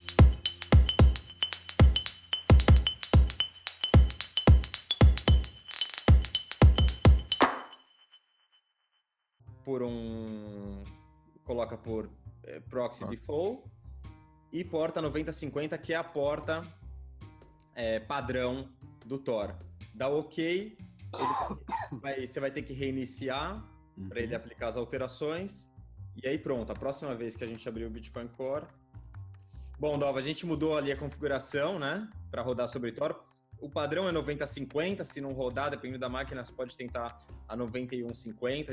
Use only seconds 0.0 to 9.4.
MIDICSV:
0, 0, Header, 1, 2, 480
1, 0, Start_track
1, 0, Tempo, 535714
1, 889, Time_signature, 4, 2, 24, 8
1, 8419, End_track
2, 0, Start_track
2, 0, Title_t, "Drums"
2, 77, Note_on_c, 9, 42, 46
2, 167, Note_off_c, 9, 42, 0
2, 168, Note_on_c, 9, 36, 80
2, 258, Note_off_c, 9, 36, 0
2, 408, Note_on_c, 9, 42, 77
2, 408, Note_on_c, 9, 75, 52
2, 498, Note_off_c, 9, 42, 0
2, 498, Note_off_c, 9, 75, 0
2, 557, Note_on_c, 9, 42, 34
2, 647, Note_off_c, 9, 42, 0
2, 648, Note_on_c, 9, 36, 113
2, 738, Note_off_c, 9, 36, 0
2, 797, Note_on_c, 9, 42, 47
2, 797, Note_on_c, 9, 75, 73
2, 887, Note_off_c, 9, 42, 0
2, 887, Note_off_c, 9, 75, 0
2, 888, Note_on_c, 9, 36, 110
2, 888, Note_on_c, 9, 42, 70
2, 978, Note_off_c, 9, 36, 0
2, 978, Note_off_c, 9, 42, 0
2, 1037, Note_on_c, 9, 42, 34
2, 1127, Note_off_c, 9, 42, 0
2, 1277, Note_on_c, 9, 75, 49
2, 1367, Note_off_c, 9, 75, 0
2, 1368, Note_on_c, 9, 42, 74
2, 1458, Note_off_c, 9, 42, 0
2, 1517, Note_on_c, 9, 42, 33
2, 1607, Note_off_c, 9, 42, 0
2, 1609, Note_on_c, 9, 36, 99
2, 1698, Note_off_c, 9, 36, 0
2, 1757, Note_on_c, 9, 42, 32
2, 1757, Note_on_c, 9, 75, 52
2, 1847, Note_off_c, 9, 42, 0
2, 1847, Note_off_c, 9, 75, 0
2, 1848, Note_on_c, 9, 42, 72
2, 1938, Note_off_c, 9, 42, 0
2, 2088, Note_on_c, 9, 75, 77
2, 2178, Note_off_c, 9, 75, 0
2, 2237, Note_on_c, 9, 36, 80
2, 2237, Note_on_c, 9, 42, 33
2, 2327, Note_off_c, 9, 36, 0
2, 2327, Note_off_c, 9, 42, 0
2, 2328, Note_on_c, 9, 42, 76
2, 2403, Note_on_c, 9, 36, 98
2, 2418, Note_off_c, 9, 42, 0
2, 2477, Note_on_c, 9, 42, 34
2, 2493, Note_off_c, 9, 36, 0
2, 2567, Note_off_c, 9, 42, 0
2, 2568, Note_on_c, 9, 75, 49
2, 2658, Note_off_c, 9, 75, 0
2, 2717, Note_on_c, 9, 42, 48
2, 2807, Note_off_c, 9, 42, 0
2, 2809, Note_on_c, 9, 36, 106
2, 2809, Note_on_c, 9, 42, 74
2, 2898, Note_off_c, 9, 36, 0
2, 2898, Note_off_c, 9, 42, 0
2, 2957, Note_on_c, 9, 42, 34
2, 3047, Note_off_c, 9, 42, 0
2, 3049, Note_on_c, 9, 75, 54
2, 3138, Note_off_c, 9, 75, 0
2, 3288, Note_on_c, 9, 42, 78
2, 3378, Note_off_c, 9, 42, 0
2, 3438, Note_on_c, 9, 42, 34
2, 3438, Note_on_c, 9, 75, 76
2, 3527, Note_off_c, 9, 42, 0
2, 3527, Note_off_c, 9, 75, 0
2, 3528, Note_on_c, 9, 36, 102
2, 3618, Note_off_c, 9, 36, 0
2, 3677, Note_on_c, 9, 42, 33
2, 3767, Note_off_c, 9, 42, 0
2, 3769, Note_on_c, 9, 42, 74
2, 3858, Note_off_c, 9, 42, 0
2, 3917, Note_on_c, 9, 42, 46
2, 3917, Note_on_c, 9, 75, 51
2, 4007, Note_off_c, 9, 42, 0
2, 4007, Note_off_c, 9, 75, 0
2, 4008, Note_on_c, 9, 36, 73
2, 4098, Note_off_c, 9, 36, 0
2, 4157, Note_on_c, 9, 42, 34
2, 4247, Note_off_c, 9, 42, 0
2, 4249, Note_on_c, 9, 42, 77
2, 4338, Note_off_c, 9, 42, 0
2, 4397, Note_on_c, 9, 42, 33
2, 4397, Note_on_c, 9, 75, 51
2, 4487, Note_off_c, 9, 42, 0
2, 4487, Note_off_c, 9, 75, 0
2, 4488, Note_on_c, 9, 36, 104
2, 4578, Note_off_c, 9, 36, 0
2, 4637, Note_on_c, 9, 42, 50
2, 4727, Note_off_c, 9, 42, 0
2, 4728, Note_on_c, 9, 36, 107
2, 4728, Note_on_c, 9, 42, 73
2, 4728, Note_on_c, 9, 75, 74
2, 4818, Note_off_c, 9, 36, 0
2, 4818, Note_off_c, 9, 42, 0
2, 4818, Note_off_c, 9, 75, 0
2, 4877, Note_on_c, 9, 42, 35
2, 4967, Note_off_c, 9, 42, 0
2, 5117, Note_on_c, 9, 42, 15
2, 5140, Note_off_c, 9, 42, 0
2, 5140, Note_on_c, 9, 42, 18
2, 5163, Note_off_c, 9, 42, 0
2, 5163, Note_on_c, 9, 42, 19
2, 5186, Note_off_c, 9, 42, 0
2, 5186, Note_on_c, 9, 42, 22
2, 5208, Note_off_c, 9, 42, 0
2, 5208, Note_on_c, 9, 42, 79
2, 5208, Note_on_c, 9, 75, 55
2, 5246, Note_off_c, 9, 42, 0
2, 5246, Note_on_c, 9, 42, 27
2, 5283, Note_off_c, 9, 42, 0
2, 5283, Note_on_c, 9, 42, 28
2, 5298, Note_off_c, 9, 75, 0
2, 5320, Note_off_c, 9, 42, 0
2, 5320, Note_on_c, 9, 42, 31
2, 5357, Note_off_c, 9, 42, 0
2, 5357, Note_on_c, 9, 42, 35
2, 5447, Note_off_c, 9, 42, 0
2, 5448, Note_on_c, 9, 36, 97
2, 5538, Note_off_c, 9, 36, 0
2, 5597, Note_on_c, 9, 42, 35
2, 5687, Note_off_c, 9, 42, 0
2, 5688, Note_on_c, 9, 42, 76
2, 5688, Note_on_c, 9, 75, 54
2, 5778, Note_off_c, 9, 42, 0
2, 5778, Note_off_c, 9, 75, 0
2, 5837, Note_on_c, 9, 42, 48
2, 5927, Note_off_c, 9, 42, 0
2, 5928, Note_on_c, 9, 36, 73
2, 6018, Note_off_c, 9, 36, 0
2, 6077, Note_on_c, 9, 36, 74
2, 6077, Note_on_c, 9, 42, 34
2, 6077, Note_on_c, 9, 75, 78
2, 6167, Note_off_c, 9, 36, 0
2, 6167, Note_off_c, 9, 42, 0
2, 6167, Note_off_c, 9, 75, 0
2, 6169, Note_on_c, 9, 42, 80
2, 6258, Note_off_c, 9, 42, 0
2, 6317, Note_on_c, 9, 36, 98
2, 6317, Note_on_c, 9, 42, 36
2, 6407, Note_off_c, 9, 36, 0
2, 6407, Note_off_c, 9, 42, 0
2, 6557, Note_on_c, 9, 42, 49
2, 6557, Note_on_c, 9, 75, 52
2, 6647, Note_off_c, 9, 42, 0
2, 6647, Note_off_c, 9, 75, 0
2, 6648, Note_on_c, 9, 38, 99
2, 6648, Note_on_c, 9, 39, 82
2, 6738, Note_off_c, 9, 38, 0
2, 6738, Note_off_c, 9, 39, 0
2, 8419, End_track
0, 0, End_of_file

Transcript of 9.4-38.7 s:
por um... coloca por eh, Proxy Default e porta 9050, que é a porta é, padrão do Tor. Dá OK, vai, você vai ter que reiniciar uhum. para ele aplicar as alterações. E aí pronto, a próxima vez que a gente abrir o Bitcoin Core. Bom, Dova, a gente mudou ali a configuração, né? Para rodar sobre Tor. O padrão é 9050, se não rodar, dependendo da máquina, você pode tentar a 9150.